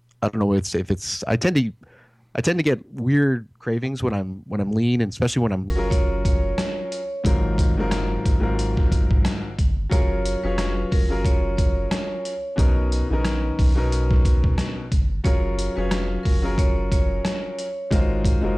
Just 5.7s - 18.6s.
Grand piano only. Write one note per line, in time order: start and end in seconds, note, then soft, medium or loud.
5.75 6.97 F#3 medium
5.75 6.98 C#4 medium
5.75 6.98 F4 medium
5.75 6.99 G#4 medium
5.75 6.99 A#4 loud
7.24 7.72 G#2 loud
7.24 7.72 D#3 medium
7.24 7.72 F#3 medium
7.24 7.73 C4 medium
7.24 7.73 F4 medium
7.24 7.73 A#4 loud
7.77 8.38 G#2 medium
7.77 8.38 D#3 medium
7.77 8.38 F#3 medium
7.77 8.39 C4 medium
7.77 8.39 F4 medium
7.77 8.39 A#4 loud
8.40 9.48 G#2 medium
8.40 9.49 D#3 medium
8.40 9.49 F#3 medium
8.40 9.49 C4 medium
8.40 9.49 F4 medium
8.40 9.50 A#4 loud
9.89 10.38 F#3 medium
9.89 10.39 C#4 medium
9.89 10.39 F4 medium
9.89 10.39 G#4 medium
9.89 10.40 A#4 loud
10.43 11.04 F#3 medium
10.43 11.04 C#4 medium
10.43 11.05 F4 medium
10.43 11.05 G#4 medium
10.43 11.05 C#5 loud
11.09 12.31 F#3 medium
11.09 12.31 C#4 medium
11.09 12.32 F4 medium
11.09 12.32 G#4 medium
11.09 12.32 A#4 loud
12.56 13.05 B2 loud
12.56 13.05 B3 medium
12.56 13.05 C#4 medium
12.56 13.06 D#4 medium
12.56 13.06 A#4 loud
13.10 13.71 D#3 medium
13.10 13.71 B3 medium
13.10 13.72 C#4 medium
13.10 13.72 D#4 loud
13.10 13.73 A#4 loud
13.75 14.82 B2 medium
13.75 14.83 B3 medium
13.75 14.83 C#4 medium
13.75 14.83 D#4 medium
13.75 14.84 A#4 loud
15.24 15.72 F#3 medium
15.24 15.72 C#4 medium
15.24 15.73 F4 medium
15.24 15.73 G#4 medium
15.24 15.73 A#4 medium
15.75 16.37 F#3 loud
15.75 16.37 C#4 medium
15.75 16.38 F4 medium
15.75 16.38 G#4 medium
15.75 16.38 C#5 loud
16.42 17.64 F#3 medium
16.42 17.65 C#4 medium
16.42 17.65 F4 medium
16.42 17.65 G#4 medium
16.42 17.66 A#4 loud
17.91 18.39 G#3 loud
17.91 18.39 D#4 medium
17.91 18.39 F4 medium
17.91 18.40 F#4 medium
17.91 18.40 A#4 medium
17.91 18.40 C5 loud
18.41 18.57 G#3 medium
18.41 18.57 D#4 medium
18.41 18.57 F4 medium
18.41 18.57 F#4 medium
18.41 18.57 A#4 medium
18.41 18.57 C5 medium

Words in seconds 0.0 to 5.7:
I don't know if it's, if it's I tend to I tend to get weird cravings when I'm when I'm lean, and especially when I'm